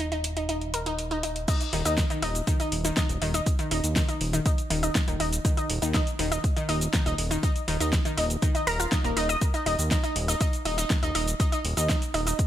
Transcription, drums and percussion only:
0.12 closed hi-hat
0.24 closed hi-hat
0.37 closed hi-hat
0.49 closed hi-hat
0.61 closed hi-hat
0.74 closed hi-hat
0.86 closed hi-hat
0.99 closed hi-hat
1.11 closed hi-hat
1.23 closed hi-hat
1.36 closed hi-hat
1.48 kick, closed hi-hat, crash, cabasa
1.61 closed hi-hat, cabasa
1.73 open hi-hat
1.85 closed hi-hat, cabasa
1.98 kick, snare, closed hi-hat, cabasa
2.10 closed hi-hat, cabasa
2.22 open hi-hat
2.35 closed hi-hat, cabasa
2.47 kick, closed hi-hat, cabasa
2.60 closed hi-hat, cabasa
2.72 open hi-hat
2.85 closed hi-hat, cabasa
2.97 kick, snare, closed hi-hat, cabasa
3.09 closed hi-hat, cabasa
3.22 open hi-hat
3.34 closed hi-hat, cabasa
3.46 kick, closed hi-hat, cabasa
3.59 closed hi-hat, cabasa
3.71 open hi-hat
3.84 closed hi-hat, cabasa
3.96 kick, snare, closed hi-hat, cabasa
4.09 closed hi-hat, cabasa
4.21 open hi-hat
4.33 closed hi-hat, cabasa
4.46 kick, closed hi-hat, cabasa
4.58 closed hi-hat, cabasa
4.70 open hi-hat
4.83 closed hi-hat, cabasa
4.95 kick, snare, closed hi-hat, cabasa
5.08 closed hi-hat, cabasa
5.20 open hi-hat
5.33 closed hi-hat, cabasa
5.45 kick, closed hi-hat, cabasa
5.57 closed hi-hat, cabasa
5.70 open hi-hat
5.82 closed hi-hat, cabasa
5.94 kick, snare, closed hi-hat, cabasa
6.07 closed hi-hat, cabasa
6.19 open hi-hat
6.32 closed hi-hat, cabasa
6.44 kick, closed hi-hat, cabasa
6.57 closed hi-hat, cabasa
6.69 open hi-hat
6.81 closed hi-hat, cabasa
6.94 kick, snare, closed hi-hat, cabasa
7.06 closed hi-hat, cabasa
7.18 open hi-hat
7.31 closed hi-hat, cabasa
7.43 kick, closed hi-hat, cabasa
7.56 closed hi-hat, cabasa
7.68 open hi-hat
7.80 closed hi-hat, cabasa
7.93 kick, snare, closed hi-hat, cabasa
8.05 closed hi-hat, cabasa
8.18 open hi-hat
8.30 closed hi-hat, cabasa
8.42 kick, closed hi-hat, cabasa
8.55 closed hi-hat, cabasa
8.67 open hi-hat
8.80 closed hi-hat, cabasa
8.92 kick, snare, closed hi-hat, cabasa
9.04 closed hi-hat, cabasa
9.17 open hi-hat
9.29 closed hi-hat, cabasa
9.41 kick, closed hi-hat, cabasa
9.54 closed hi-hat, cabasa
9.66 open hi-hat
9.79 closed hi-hat, cabasa
9.91 kick, snare, closed hi-hat, cabasa
10.04 closed hi-hat, cabasa
10.16 open hi-hat
10.28 closed hi-hat, cabasa
10.41 kick, closed hi-hat, cabasa
10.53 closed hi-hat, cabasa
10.65 open hi-hat
10.78 closed hi-hat, cabasa
10.90 kick, snare, closed hi-hat, cabasa
11.03 closed hi-hat, cabasa
11.15 open hi-hat
11.28 closed hi-hat, cabasa
11.40 kick, closed hi-hat, cabasa
11.52 closed hi-hat, cabasa
11.65 open hi-hat
11.77 closed hi-hat, cabasa
11.89 kick, snare, closed hi-hat, cabasa
12.02 closed hi-hat, cabasa
12.14 open hi-hat
12.27 closed hi-hat, cabasa
12.39 kick, closed hi-hat, cabasa

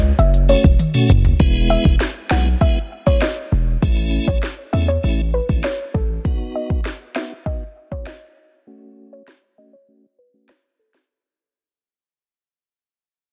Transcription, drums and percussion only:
0.19 closed hi-hat
0.34 closed hi-hat
0.49 closed hi-hat
0.64 kick
0.79 closed hi-hat, high tom
0.94 closed hi-hat, mid tom
1.09 closed hi-hat, mid tom
1.25 floor tom
1.40 kick
1.85 kick
2.00 snare
2.31 snare
2.61 kick
3.07 kick
3.22 snare
3.83 kick
4.28 kick
4.43 snare
5.49 kick
5.64 snare
5.95 kick
6.25 kick
6.70 kick
6.85 snare
7.16 snare
7.46 kick
7.92 kick
8.07 snare
9.28 cross-stick, snare
10.49 cross-stick, snare
10.94 snare

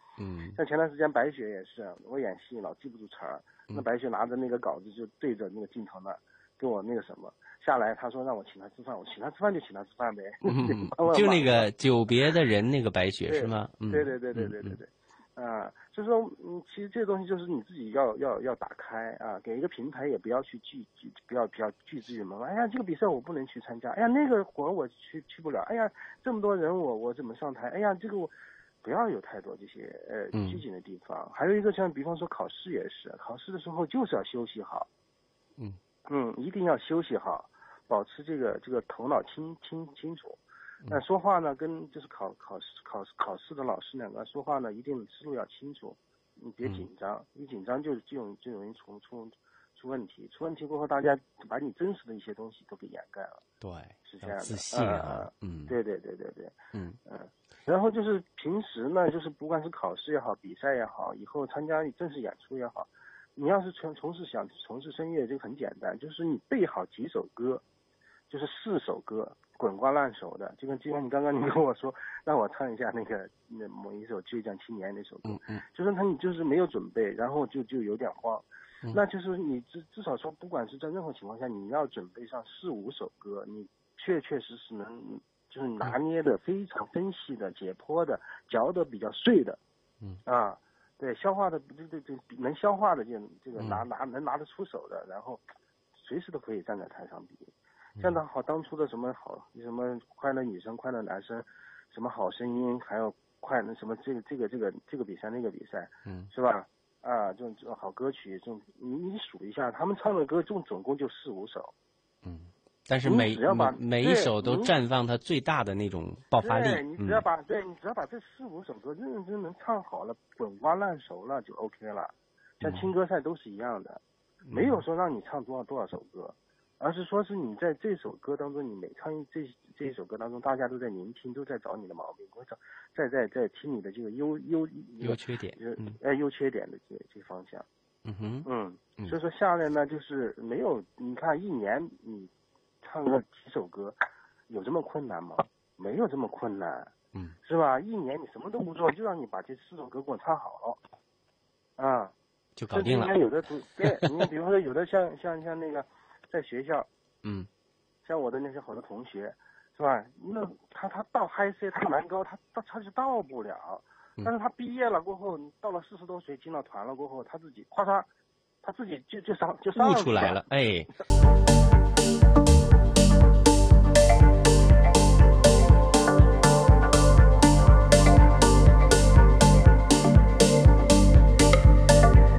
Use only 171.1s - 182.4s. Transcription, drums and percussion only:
171.23 kick
171.48 open hi-hat
171.72 kick
171.97 open hi-hat
172.22 kick
172.47 open hi-hat
172.71 kick
172.96 open hi-hat
173.21 kick
173.46 open hi-hat
173.71 kick
173.95 open hi-hat
174.20 kick
174.45 open hi-hat
174.70 kick
174.95 open hi-hat
175.19 kick
175.44 open hi-hat
175.69 kick
175.94 open hi-hat
176.19 kick
176.43 open hi-hat
176.68 kick
176.93 open hi-hat
177.18 kick
177.42 open hi-hat
177.67 kick
177.92 open hi-hat
178.17 kick
178.42 open hi-hat
178.66 kick
178.91 open hi-hat
179.16 kick
179.41 open hi-hat
179.66 kick
179.91 open hi-hat
180.15 kick
180.40 open hi-hat
180.65 kick
180.90 open hi-hat
181.14 kick
181.39 open hi-hat
181.53 cross-stick
181.64 kick
181.89 open hi-hat
182.14 kick

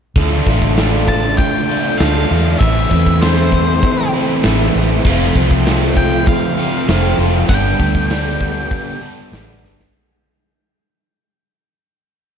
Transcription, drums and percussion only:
0.16 kick, open hi-hat
0.47 kick
0.62 kick
0.77 snare, open hi-hat
1.08 kick
1.38 kick, open hi-hat
2.00 snare, open hi-hat
2.61 kick, open hi-hat
2.91 kick
3.06 kick
3.22 snare, open hi-hat
3.52 kick
3.83 kick, open hi-hat
4.43 snare, open hi-hat
5.05 kick, crash
5.36 kick
5.51 kick
5.66 snare, open hi-hat
5.97 kick
6.27 kick, open hi-hat
6.88 snare, open hi-hat
7.49 kick, open hi-hat
7.80 kick
7.95 kick
8.10 snare, open hi-hat
8.41 kick
8.71 kick, open hi-hat
9.33 snare, open hi-hat
9.64 snare
9.80 snare

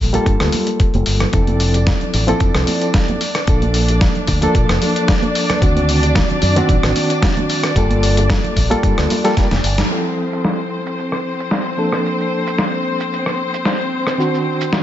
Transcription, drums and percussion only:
0.14 closed hi-hat, high conga
0.26 kick, closed hi-hat
0.40 cross-stick, closed hi-hat
0.52 open hi-hat, high conga, low conga
0.67 closed hi-hat
0.80 kick, closed hi-hat
0.94 closed hi-hat, high conga
1.06 open hi-hat
1.20 cross-stick, closed hi-hat, low conga
1.33 kick, closed hi-hat, tambourine
1.47 closed hi-hat, high conga
1.60 open hi-hat, tambourine
1.74 closed hi-hat, tambourine, high bongo
1.86 kick, snare, closed hi-hat, tambourine, high conga
2.01 closed hi-hat, low conga
2.14 open hi-hat, tambourine, high bongo
2.28 closed hi-hat, tambourine, high conga
2.40 kick, closed hi-hat, tambourine, low conga
2.55 cross-stick, closed hi-hat
2.67 open hi-hat, tambourine, high conga
2.81 closed hi-hat, tambourine
2.94 kick, snare, closed hi-hat
3.08 closed hi-hat, high conga, low conga
3.21 open hi-hat, tambourine
3.35 cross-stick, closed hi-hat, tambourine
3.47 kick, closed hi-hat, tambourine
3.62 closed hi-hat, high conga
3.74 open hi-hat, tambourine
3.88 closed hi-hat, tambourine, high bongo
4.01 kick, snare, closed hi-hat, tambourine, high conga
4.15 closed hi-hat, low conga
4.27 kick, open hi-hat, tambourine
4.42 closed hi-hat, tambourine, high conga
4.55 kick, closed hi-hat, tambourine
4.69 cross-stick, closed hi-hat
4.81 open hi-hat, tambourine, high bongo, high conga, low conga
4.96 closed hi-hat, tambourine
5.08 kick, snare, closed hi-hat, tambourine
5.22 closed hi-hat, high conga
5.35 open hi-hat, tambourine
5.49 cross-stick, closed hi-hat, tambourine, low conga
5.62 kick, closed hi-hat, tambourine
5.76 closed hi-hat, high conga
5.89 open hi-hat, tambourine
6.03 closed hi-hat, tambourine, high bongo
6.15 kick, snare, closed hi-hat, tambourine, high conga
6.30 closed hi-hat, low conga
6.42 open hi-hat, tambourine, high bongo
6.56 closed hi-hat, tambourine, high conga
6.69 kick, closed hi-hat, tambourine, low conga
6.83 cross-stick, closed hi-hat
6.96 open hi-hat, tambourine, high conga
7.10 closed hi-hat, tambourine
7.22 kick, snare, closed hi-hat, tambourine
7.37 closed hi-hat, high conga, low conga
7.49 open hi-hat, tambourine
7.64 cross-stick, closed hi-hat, tambourine
7.76 kick, closed hi-hat, tambourine
7.90 closed hi-hat, high conga
8.03 open hi-hat, tambourine
8.17 closed hi-hat, tambourine, high bongo
8.30 kick, snare, closed hi-hat, tambourine, high conga
8.44 closed hi-hat, low conga
8.56 kick, open hi-hat, tambourine, high bongo
8.71 closed hi-hat, tambourine, high conga
8.83 kick, closed hi-hat, tambourine
8.98 cross-stick, closed hi-hat
9.10 open hi-hat, tambourine, high bongo, high conga, low conga
9.24 snare, closed hi-hat, tambourine
9.37 kick, snare, closed hi-hat, tambourine
9.51 snare, closed hi-hat, high conga
9.64 open hi-hat, tambourine
9.78 snare, closed hi-hat, tambourine, low conga
9.91 crash, shaker
10.06 shaker
10.33 shaker
10.45 snare, shaker
10.59 shaker
10.86 shaker
10.99 shaker
11.12 cross-stick, shaker
11.40 shaker
11.51 snare, shaker
11.66 shaker
11.92 cross-stick, shaker
12.06 shaker
12.20 shaker
12.47 shaker
12.58 snare, shaker
12.74 shaker
13.00 shaker
13.13 shaker
13.26 cross-stick, shaker
13.54 shaker
13.65 snare, shaker
13.80 shaker
14.07 cross-stick, shaker
14.20 shaker
14.34 shaker
14.61 shaker
14.73 snare, shaker

